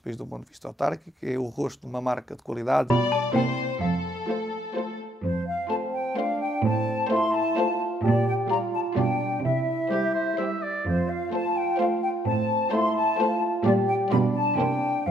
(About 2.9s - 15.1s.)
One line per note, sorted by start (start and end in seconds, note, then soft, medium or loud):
2.90 3.25 B2 medium
2.90 3.22 G3 soft
2.90 3.22 F4 medium
2.90 3.22 D5 medium
2.90 3.33 D5 medium
2.90 3.10 B5 medium
3.12 3.33 A5 medium
3.34 3.71 C3 medium
3.34 3.69 A#3 soft
3.34 3.69 E4 soft
3.34 3.69 C5 soft
3.34 3.81 C5 medium
3.34 3.79 G5 medium
3.81 4.19 F2 soft
3.81 4.97 A4 soft
3.81 4.72 F5 soft
4.28 4.64 A3 soft
4.28 4.64 F4 soft
4.28 4.64 C5 soft
4.75 5.11 A3 soft
4.75 5.11 F4 soft
4.75 5.11 C5 soft
5.23 5.60 F2 soft
5.23 5.45 C5 medium
5.47 5.70 F5 medium
5.69 6.05 A3 soft
5.69 6.19 C4 soft
5.69 6.05 F4 soft
5.69 6.05 C5 soft
5.69 5.75 A5 medium
5.93 6.16 G5 medium
6.17 6.52 A3 soft
6.17 6.66 D4 medium
6.17 6.53 F4 soft
6.17 6.52 C5 soft
6.17 6.41 F5 medium
6.41 6.64 G5 medium
6.64 7.01 A2 medium
6.64 7.10 C4 medium
6.64 7.10 A5 medium
7.10 7.46 A3 medium
7.10 7.59 E4 medium
7.10 7.46 F4 medium
7.10 7.45 C5 medium
7.10 7.34 C6 medium
7.33 7.80 A5 medium
7.57 7.92 A3 medium
7.57 8.03 F4 medium
7.57 7.92 F4 medium
7.57 7.92 C5 medium
8.04 8.41 A#2 medium
8.04 8.52 G4 medium
8.04 8.26 D5 medium
8.27 8.33 G5 medium
8.50 8.85 G3 soft
8.50 8.85 F4 soft
8.50 8.97 F4 medium
8.50 8.86 D5 soft
8.50 8.57 A#5 medium
8.74 8.80 A5 medium
8.96 9.34 B2 soft
8.96 9.32 G3 soft
8.96 9.44 D4 soft
8.96 9.32 F4 soft
8.96 9.33 D5 soft
8.96 9.44 G5 medium
9.43 9.81 C3 soft
9.43 10.60 E4 soft
9.43 10.60 E5 medium
9.91 10.26 G3 soft
9.91 10.26 G4 soft
9.91 10.13 G4 soft
9.91 10.27 C5 soft
10.14 10.38 C5 soft
10.38 10.74 G3 soft
10.38 10.74 G4 soft
10.38 10.74 C5 soft
10.38 10.64 E5 soft
10.63 10.86 D5 soft
10.86 11.23 F2 medium
10.86 12.22 F4 medium
10.86 11.08 C5 medium
11.09 11.33 F5 medium
11.32 11.67 A3 soft
11.32 11.68 F4 soft
11.32 11.68 C5 soft
11.32 11.56 A5 medium
11.56 11.80 G5 medium
11.79 12.14 A3 soft
11.79 12.14 F4 medium
11.79 12.14 C5 soft
11.79 11.85 F5 medium
12.03 12.09 G5 medium
12.26 12.63 A2 medium
12.26 12.72 C4 medium
12.26 12.72 A5 medium
12.72 13.07 A3 medium
12.72 13.21 E4 medium
12.72 13.08 F4 medium
12.72 13.07 C5 medium
12.72 12.96 C6 medium
12.96 13.42 A5 medium
13.19 13.54 A3 medium
13.19 13.54 F4 medium
13.19 13.65 F4 medium
13.19 13.54 C5 medium
13.66 14.02 A#2 medium
13.66 14.01 G3 medium
13.66 14.00 F4 soft
13.66 14.14 G4 medium
13.66 14.00 D5 medium
13.66 13.72 D5 medium
13.88 13.94 G5 medium
14.11 14.49 B2 medium
14.11 14.47 G3 soft
14.11 15.07 D4 medium
14.11 14.47 F4 medium
14.11 14.47 D5 medium
14.11 14.17 B5 medium
14.35 14.58 A5 medium
14.58 14.96 C3 medium
14.58 14.94 A#3 medium
14.58 14.95 E4 soft
14.58 14.95 C5 soft
14.58 15.06 G5 medium
15.06 15.11 F2 medium
15.06 15.11 C4 soft
15.06 15.11 F5 medium